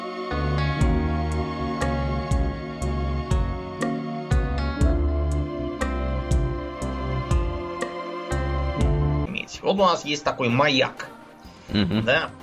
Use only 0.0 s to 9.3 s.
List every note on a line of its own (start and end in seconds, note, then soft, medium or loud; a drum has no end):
0.00 3.30 F#3 medium
0.00 0.76 A#3 medium
0.00 0.31 C#4 medium
0.00 0.77 C#4 medium
0.00 0.75 D#4 medium
0.00 0.78 F#4 medium
0.00 4.77 F#4 medium
0.00 4.77 D#5 medium
0.00 0.79 F5 medium
0.00 4.77 F5 medium
0.00 4.77 C#6 medium
0.31 0.70 D2 medium
0.31 0.58 B3 medium
0.58 1.80 C#4 soft
0.77 3.75 D#3 medium
0.77 3.76 A#3 medium
0.81 1.41 D#2 loud
0.81 4.81 D#3 medium
0.81 3.77 C#4 medium
0.81 3.78 F#4 medium
0.81 kick loud
0.81 closed hi-hat medium
0.85 3.79 F5 medium
1.32 closed hi-hat medium
1.59 1.68 C#2 soft
1.81 2.20 C#2 medium
1.81 4.31 C#4 medium
1.81 cross-stick loud
1.81 closed hi-hat medium
2.31 2.52 C#2 medium
2.31 kick medium
2.31 closed hi-hat medium
2.81 3.20 C#2 medium
2.81 closed hi-hat medium
3.31 3.52 F#1 medium
3.31 4.92 F#3 medium
3.31 kick medium
3.31 closed hi-hat medium
3.79 4.80 D#3 medium
3.79 4.81 A#3 medium
3.79 4.81 C#4 medium
3.79 4.82 F#4 soft
3.79 cross-stick loud
3.79 closed hi-hat medium
3.83 4.82 F5 medium
4.31 4.70 C#2 medium
4.31 4.58 B3 medium
4.31 kick medium
4.31 closed hi-hat medium
4.58 4.92 C#4 soft
4.76 8.76 A3 medium
4.76 8.75 D4 medium
4.81 5.41 D2 loud
4.81 8.77 C4 medium
4.81 4.89 E4 soft
4.81 9.26 F4 medium
4.81 9.26 C5 medium
4.81 9.26 D5 medium
4.81 9.26 C6 medium
4.81 kick loud
4.81 closed hi-hat medium
4.85 8.79 E5 medium
4.90 8.81 F4 medium
5.32 closed hi-hat medium
5.58 5.68 C2 soft
5.81 6.20 C2 medium
5.81 8.30 C4 medium
5.81 cross-stick loud
5.81 closed hi-hat medium
6.31 6.52 C2 loud
6.31 kick medium
6.31 closed hi-hat medium
6.82 7.20 C2 medium
6.82 closed hi-hat medium
7.31 7.52 F1 medium
7.31 9.26 F3 medium
7.31 kick medium
7.31 closed hi-hat medium
7.81 cross-stick loud
7.81 closed hi-hat medium
8.31 8.70 C#2 medium
8.31 9.26 C4 medium
8.31 closed hi-hat medium
8.76 9.26 D3 medium
8.76 9.26 A3 medium
8.81 9.26 D2 loud
8.81 9.26 D3 medium
8.81 9.26 C4 medium
8.81 9.26 F4 medium
8.81 kick loud
8.81 closed hi-hat medium
8.85 9.26 E5 medium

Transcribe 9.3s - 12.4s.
иметь. Вот у нас есть такой маяк. Угу. Да?